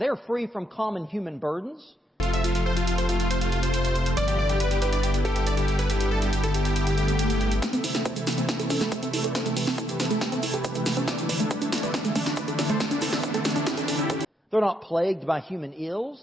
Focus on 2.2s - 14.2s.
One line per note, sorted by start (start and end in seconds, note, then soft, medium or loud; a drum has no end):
2.20 4.15 F1 medium
2.20 2.38 C3 medium
2.20 2.38 F3 medium
2.20 2.38 A3 medium
2.20 2.31 F4 medium
2.20 2.38 F4 medium
2.20 4.08 A4 medium
2.20 closed hi-hat soft
2.33 2.42 E5 medium
2.33 closed hi-hat soft
2.44 2.59 C3 medium
2.44 2.59 F3 medium
2.44 2.59 A3 medium
2.44 2.53 F4 medium
2.44 2.59 F4 medium
2.44 closed hi-hat medium
2.55 2.63 F4 medium
2.55 closed hi-hat soft
2.66 2.81 C3 medium
2.66 2.81 F3 medium
2.66 2.81 A3 medium
2.66 2.81 F4 medium
2.66 2.74 C5 medium
2.77 2.85 F4 medium
2.77 closed hi-hat soft
2.87 3.03 C3 medium
2.87 3.03 F3 medium
2.87 3.03 A3 medium
2.87 2.96 F4 medium
2.87 3.03 F4 medium
2.87 closed hi-hat medium
2.98 3.07 C5 medium
2.98 closed hi-hat soft
3.09 3.24 C3 medium
3.09 3.24 F3 medium
3.09 3.24 A3 medium
3.09 3.24 F4 medium
3.09 3.17 F4 medium
3.09 closed hi-hat medium
3.20 3.28 F4 medium
3.20 closed hi-hat soft
3.31 3.46 C3 medium
3.31 3.46 F3 medium
3.31 3.46 A3 medium
3.31 3.46 F4 medium
3.31 3.39 C5 medium
3.31 closed hi-hat medium
3.41 3.50 F4 medium
3.41 closed hi-hat soft
3.52 3.67 C3 medium
3.52 3.67 F3 medium
3.52 3.67 A3 medium
3.52 3.61 F4 medium
3.52 3.67 F4 medium
3.52 closed hi-hat soft
3.63 4.08 C5 loud
3.63 closed hi-hat soft
3.74 3.89 C3 medium
3.74 3.89 F3 medium
3.74 3.89 A3 medium
3.74 3.89 F4 medium
3.74 closed hi-hat medium
3.85 closed hi-hat soft
3.95 4.11 C3 medium
3.95 4.11 F3 medium
3.95 4.11 A3 medium
3.95 4.11 F4 medium
3.95 closed hi-hat soft
4.06 closed hi-hat soft
4.17 7.60 G1 medium
4.17 4.32 D3 medium
4.17 4.32 G3 medium
4.17 4.32 B3 medium
4.17 4.32 E4 medium
4.17 4.73 D5 medium
4.17 4.25 D5 loud
4.17 closed hi-hat medium
4.28 4.36 G4 medium
4.28 closed hi-hat soft
4.39 4.54 D3 medium
4.39 4.54 G3 medium
4.39 4.54 B3 medium
4.39 4.54 E4 medium
4.39 4.47 D5 medium
4.49 4.58 G4 medium
4.49 closed hi-hat medium
4.60 4.75 D3 medium
4.60 4.75 G3 medium
4.60 4.75 B3 medium
4.60 4.75 E4 medium
4.60 4.68 B4 medium
4.60 closed hi-hat medium
4.71 4.79 G4 medium
4.71 closed hi-hat medium
4.82 4.97 D3 medium
4.82 4.97 G3 medium
4.82 4.97 B3 medium
4.82 4.97 E4 medium
4.82 4.90 G4 medium
4.82 5.23 B4 medium
4.82 closed hi-hat medium
4.93 5.01 D5 medium
4.93 closed hi-hat soft
5.03 5.18 D3 medium
5.03 5.18 G3 medium
5.03 5.18 B3 medium
5.03 5.18 E4 medium
5.03 5.12 G4 medium
5.03 closed hi-hat medium
5.14 closed hi-hat soft
5.25 5.40 D3 medium
5.25 5.40 G3 medium
5.25 5.40 B3 medium
5.25 5.40 E4 medium
5.25 5.33 G4 medium
5.25 7.54 A4 medium
5.25 closed hi-hat soft
5.36 5.44 G4 medium
5.36 closed hi-hat soft
5.46 5.62 D3 medium
5.46 5.62 G3 medium
5.46 5.62 B3 medium
5.46 5.62 E4 medium
5.46 5.55 D5 medium
5.46 closed hi-hat medium
5.57 5.66 G4 medium
5.57 closed hi-hat soft
5.68 5.83 D3 medium
5.68 5.83 G3 medium
5.68 5.83 B3 medium
5.68 5.83 E4 medium
5.68 5.76 G4 medium
5.68 closed hi-hat soft
5.79 5.87 B4 medium
5.79 closed hi-hat medium
5.90 6.05 D3 medium
5.90 6.05 G3 medium
5.90 6.05 B3 medium
5.90 6.05 E4 medium
5.90 5.98 G4 medium
5.90 closed hi-hat medium
6.00 6.09 G4 medium
6.00 closed hi-hat medium
6.11 6.26 D3 medium
6.11 6.26 G3 medium
6.11 6.26 B3 medium
6.11 6.26 E4 medium
6.11 6.20 A4 medium
6.22 6.30 G4 medium
6.22 closed hi-hat medium
6.33 6.48 D3 medium
6.33 6.48 G3 medium
6.33 6.48 B3 medium
6.33 6.48 E4 medium
6.33 6.41 G4 medium
6.33 closed hi-hat medium
6.44 6.52 A4 medium
6.44 closed hi-hat medium
6.54 6.70 D3 medium
6.54 6.70 G3 medium
6.54 6.70 B3 medium
6.54 6.70 E4 medium
6.54 6.63 G4 medium
6.54 closed hi-hat medium
6.65 6.73 G4 medium
6.65 closed hi-hat soft
6.76 6.91 D3 medium
6.76 6.91 G3 medium
6.76 6.91 B3 medium
6.76 6.91 E4 medium
6.76 6.84 G4 medium
6.76 closed hi-hat medium
6.76 swell medium
6.87 6.95 G4 medium
6.87 closed hi-hat soft
6.97 7.13 D3 medium
6.97 7.13 G3 medium
6.97 7.13 B3 medium
6.97 7.13 E4 medium
6.97 7.06 G4 medium
6.97 closed hi-hat soft
7.08 7.54 G4 medium
7.08 closed hi-hat soft
7.19 7.34 D3 medium
7.19 7.34 G3 medium
7.19 7.34 B3 medium
7.19 7.34 E4 medium
7.19 closed hi-hat medium
7.30 closed hi-hat soft
7.41 7.56 D3 medium
7.41 7.56 G3 medium
7.41 7.56 B3 medium
7.41 7.56 E4 medium
7.41 closed hi-hat soft
7.52 closed hi-hat soft
7.62 7.78 C3 medium
7.62 7.77 E3 medium
7.62 7.70 A3 medium
7.62 7.77 A3 medium
7.62 7.78 E4 medium
7.62 7.71 C5 medium
7.62 7.71 E5 loud
7.62 kick loud
7.62 snare soft
7.62 closed hi-hat medium
7.62 riser medium
7.62 shaker soft
7.73 7.83 C4 loud
7.73 7.81 A4 medium
7.73 closed hi-hat medium
7.73 shaker soft
7.84 7.99 C3 medium
7.84 7.99 E3 medium
7.84 7.99 A3 medium
7.84 7.91 E4 medium
7.84 7.99 E4 medium
7.84 7.92 C5 medium
7.84 7.92 E5 medium
7.84 open hi-hat medium
7.84 shaker medium
7.94 7.99 A4 medium
7.94 8.03 A4 medium
7.94 snare soft
7.94 closed hi-hat medium
7.94 shaker soft
8.05 8.21 C3 medium
8.05 8.21 E3 medium
8.05 8.21 A3 medium
8.05 8.21 E4 medium
8.05 8.14 A4 medium
8.05 8.14 C5 medium
8.05 8.10 C5 medium
8.05 kick loud
8.05 closed hi-hat medium
8.05 shaker soft
8.16 8.21 A3 medium
8.16 8.25 A4 medium
8.16 closed hi-hat medium
8.16 shaker soft
8.27 8.42 C3 medium
8.27 8.42 E3 medium
8.27 8.35 A3 medium
8.27 8.42 A3 medium
8.27 8.42 E4 medium
8.27 8.35 A4 medium
8.27 snare soft
8.27 open hi-hat loud
8.27 shaker medium
8.33 closed hi-hat medium
8.38 8.48 C4 medium
8.38 8.46 C5 medium
8.38 8.46 E5 medium
8.38 closed hi-hat medium
8.38 shaker soft
8.49 8.64 C3 medium
8.49 8.64 E3 medium
8.49 8.64 A3 medium
8.49 8.56 E4 medium
8.49 8.64 E4 medium
8.49 8.57 A4 medium
8.49 kick loud
8.49 snare soft
8.49 closed hi-hat medium
8.49 shaker soft
8.59 8.64 A4 medium
8.59 closed hi-hat medium
8.59 shaker soft
8.70 8.85 C3 medium
8.70 8.85 E3 medium
8.70 8.85 A3 medium
8.70 8.85 E4 medium
8.70 8.79 A4 medium
8.70 8.75 C5 medium
8.70 kick medium
8.70 open hi-hat medium
8.70 high conga medium
8.70 shaker medium
8.81 8.86 A3 medium
8.81 8.89 A4 medium
8.81 snare soft
8.81 closed hi-hat medium
8.81 shaker soft
8.92 9.07 C3 medium
8.92 9.07 E3 medium
8.92 8.99 A3 medium
8.92 9.07 A3 medium
8.92 9.07 E4 medium
8.92 9.00 C5 medium
8.92 9.00 E5 medium
8.92 kick loud
8.92 closed hi-hat medium
8.92 shaker soft
9.03 9.13 C4 loud
9.03 9.11 A4 medium
9.03 closed hi-hat soft
9.03 shaker soft
9.13 9.29 C3 medium
9.13 9.29 E3 medium
9.13 9.29 A3 medium
9.13 9.21 E4 medium
9.13 9.29 E4 medium
9.13 9.22 A4 medium
9.13 open hi-hat medium
9.13 shaker medium
9.24 9.29 A4 medium
9.24 9.32 B4 medium
9.24 9.32 D5 medium
9.24 closed hi-hat soft
9.24 shaker soft
9.35 9.50 C3 medium
9.35 9.50 E3 medium
9.35 9.50 A3 medium
9.35 9.50 E4 medium
9.35 9.43 A4 medium
9.35 9.40 C5 medium
9.35 kick loud
9.35 snare soft
9.35 closed hi-hat medium
9.35 shaker soft
9.46 9.50 A3 loud
9.46 9.54 A4 medium
9.46 closed hi-hat medium
9.46 shaker soft
9.57 9.72 C3 medium
9.57 9.72 E3 medium
9.57 9.64 A3 medium
9.57 9.72 A3 medium
9.57 9.72 E4 medium
9.57 9.65 G4 medium
9.57 9.65 B4 medium
9.57 open hi-hat loud
9.57 shaker loud
9.67 9.78 C4 loud
9.67 9.76 A4 medium
9.67 snare soft
9.67 open hi-hat medium
9.67 shaker soft
9.78 9.93 C3 medium
9.78 9.93 E3 medium
9.78 9.93 A3 medium
9.78 9.86 E4 medium
9.78 9.93 E4 medium
9.78 9.86 A4 medium
9.78 kick loud
9.78 closed hi-hat medium
9.78 shaker medium
9.88 9.97 G4 medium
9.88 9.93 A4 medium
9.88 9.97 B4 medium
9.88 closed hi-hat medium
9.88 shaker soft
10.00 10.15 C3 medium
10.00 10.15 E3 medium
10.00 10.15 A3 medium
10.00 10.15 E4 medium
10.00 10.08 A4 medium
10.00 10.04 C5 medium
10.00 snare medium
10.00 open hi-hat loud
10.00 shaker medium
10.05 closed hi-hat medium
10.10 10.15 A3 medium
10.10 10.19 A4 medium
10.10 closed hi-hat soft
10.10 shaker soft
10.21 10.37 C3 medium
10.21 10.37 E3 medium
10.21 10.29 A3 medium
10.21 10.37 A3 medium
10.21 10.36 E4 medium
10.21 10.30 G4 medium
10.21 10.30 B4 medium
10.21 kick loud
10.21 snare medium
10.21 closed hi-hat medium
10.21 shaker soft
10.32 10.42 C4 loud
10.32 10.40 A4 medium
10.32 closed hi-hat soft
10.32 shaker soft
10.43 10.58 C3 medium
10.43 10.58 E3 medium
10.43 10.58 A3 medium
10.43 10.50 E4 medium
10.43 10.58 E4 medium
10.43 10.51 A4 medium
10.43 open hi-hat loud
10.43 shaker medium
10.53 10.99 G4 medium
10.53 10.58 A4 medium
10.53 10.99 B4 loud
10.53 closed hi-hat medium
10.53 shaker soft
10.64 10.80 C3 medium
10.64 10.80 E3 medium
10.64 10.80 A3 medium
10.64 10.80 E4 medium
10.64 10.69 C5 medium
10.64 kick loud
10.64 closed hi-hat medium
10.64 shaker soft
10.74 10.80 A3 loud
10.74 closed hi-hat soft
10.74 shaker soft
10.86 11.01 C3 medium
10.86 11.01 E3 medium
10.86 10.94 A3 medium
10.86 11.01 A3 medium
10.86 11.01 E4 medium
10.86 snare medium
10.86 open hi-hat loud
10.86 shaker medium
10.97 11.07 C4 loud
10.97 closed hi-hat soft
10.97 high conga medium
10.97 shaker soft
11.08 11.23 D3 medium
11.08 11.23 E3 medium
11.08 11.23 A3 medium
11.08 11.15 E4 medium
11.08 11.23 E4 medium
11.08 11.16 B4 medium
11.08 11.16 D5 loud
11.08 kick loud
11.08 snare medium
11.08 closed hi-hat medium
11.08 shaker medium
11.18 11.27 D4 medium
11.18 11.23 A4 medium
11.18 closed hi-hat medium
11.18 shaker soft
11.29 11.44 D3 medium
11.29 11.44 E3 medium
11.29 11.44 A3 medium
11.29 11.44 E4 medium
11.29 11.37 B4 medium
11.29 11.37 D5 medium
11.29 11.34 D5 medium
11.29 open hi-hat loud
11.29 shaker loud
11.40 11.45 A3 loud
11.40 11.48 D4 medium
11.40 closed hi-hat medium
11.40 shaker soft
11.51 11.66 D3 medium
11.51 11.66 E3 medium
11.51 11.58 A3 medium
11.51 11.66 A3 medium
11.51 11.59 D4 medium
11.51 11.66 E4 medium
11.51 11.59 B4 medium
11.51 kick loud
11.51 closed hi-hat medium
11.51 shaker medium
11.61 11.70 D4 medium
11.61 11.72 D4 loud
11.61 closed hi-hat medium
11.61 shaker soft
11.72 11.88 D3 medium
11.72 11.87 E3 medium
11.72 11.88 A3 medium
11.72 11.81 D4 medium
11.72 11.80 E4 medium
11.72 11.88 E4 medium
11.72 snare medium
11.72 open hi-hat loud
11.72 shaker medium
11.78 closed hi-hat medium
11.83 11.88 A4 medium
11.83 11.92 B4 medium
11.83 11.91 D5 medium
11.83 closed hi-hat soft
11.83 shaker soft
11.94 12.09 D3 medium
11.94 12.09 E3 medium
11.94 12.09 A3 medium
11.94 12.02 D4 medium
11.94 12.09 E4 medium
11.94 11.98 D5 medium
11.94 kick loud
11.94 snare medium
11.94 closed hi-hat medium
11.94 shaker medium
12.04 12.09 A3 loud
12.04 closed hi-hat soft
12.04 shaker soft
12.16 12.31 D3 medium
12.16 12.31 E3 medium
12.16 12.23 A3 medium
12.16 12.31 A3 medium
12.16 12.24 D4 medium
12.16 12.31 E4 medium
12.16 kick medium
12.16 open hi-hat loud
12.16 high conga medium
12.16 shaker medium
12.26 12.35 D4 medium
12.26 12.37 D4 loud
12.26 snare medium
12.26 closed hi-hat medium
12.26 shaker soft
12.36 12.52 D3 medium
12.36 12.52 E3 medium
12.36 12.52 A3 medium
12.36 12.52 E4 medium
12.36 12.45 E4 medium
12.36 12.45 B4 medium
12.36 12.45 D5 medium
12.36 kick loud
12.36 closed hi-hat medium
12.36 shaker medium
12.48 12.56 D4 medium
12.48 12.52 A4 medium
12.48 closed hi-hat soft
12.48 shaker soft
12.59 12.74 D3 medium
12.59 12.74 E3 medium
12.59 12.74 A3 medium
12.59 12.67 D4 medium
12.59 12.74 E4 medium
12.59 12.63 D5 medium
12.59 snare medium
12.59 open hi-hat loud
12.59 shaker loud
12.69 12.74 A3 loud
12.69 12.78 A4 medium
12.69 12.78 C5 medium
12.69 closed hi-hat soft
12.69 shaker soft
12.80 12.95 D3 medium
12.80 12.95 E3 medium
12.80 12.88 A3 medium
12.80 12.95 A3 medium
12.80 12.89 D4 medium
12.80 12.95 E4 medium
12.80 kick loud
12.80 snare medium
12.80 closed hi-hat medium
12.80 shaker soft
12.91 13.01 D4 loud
12.91 12.99 D4 medium
12.91 closed hi-hat soft
12.91 shaker soft
13.01 13.17 D3 medium
13.01 13.17 E3 medium
13.01 13.17 A3 medium
13.01 13.10 C4 medium
13.01 13.09 E4 medium
13.01 13.17 E4 medium
13.01 13.10 A4 loud
13.01 open hi-hat loud
13.01 shaker medium
13.13 13.21 D4 medium
13.13 13.17 A4 medium
13.13 snare medium
13.13 open hi-hat medium
13.13 shaker soft
13.23 13.39 D3 medium
13.23 13.39 E3 medium
13.23 13.39 A3 medium
13.23 13.32 D4 medium
13.23 13.39 E4 medium
13.23 13.28 D5 medium
13.23 kick loud
13.23 closed hi-hat medium
13.23 shaker medium
13.34 13.39 A3 medium
13.34 13.43 C4 medium
13.34 13.43 A4 medium
13.34 closed hi-hat medium
13.34 shaker soft
13.45 13.60 D3 medium
13.45 13.60 E3 medium
13.45 13.53 A3 medium
13.45 13.60 A3 medium
13.45 13.53 D4 medium
13.45 13.60 E4 medium
13.45 snare medium
13.45 open hi-hat loud
13.45 shaker medium
13.50 closed hi-hat medium
13.56 13.66 D4 loud
13.56 13.64 D4 medium
13.56 closed hi-hat soft
13.56 shaker soft
13.67 13.82 D3 medium
13.67 13.82 E3 medium
13.67 13.82 A3 medium
13.67 13.74 E4 medium
13.67 13.82 E4 medium
13.67 13.75 E4 medium
13.67 13.75 G4 medium
13.67 kick loud
13.67 snare medium
13.67 closed hi-hat medium
13.67 shaker medium
13.77 13.86 D4 medium
13.77 13.82 A4 medium
13.77 closed hi-hat soft
13.77 shaker soft
13.88 14.03 D3 medium
13.88 14.03 E3 medium
13.88 14.03 A3 medium
13.88 13.96 D4 medium
13.88 14.03 E4 medium
13.88 13.98 A4 medium
13.88 open hi-hat loud
13.88 high conga medium
13.88 shaker loud
13.99 14.07 D4 medium
13.99 14.25 E4 medium
13.99 14.25 G4 loud
13.99 closed hi-hat soft
13.99 shaker soft
14.10 14.25 D3 medium
14.10 14.25 E3 medium
14.10 14.25 A3 medium
14.10 14.25 E4 medium
14.10 14.17 A4 loud
14.10 kick loud
14.10 closed hi-hat medium
14.10 shaker medium
14.21 14.25 E4 medium
14.21 closed hi-hat soft
14.21 shaker soft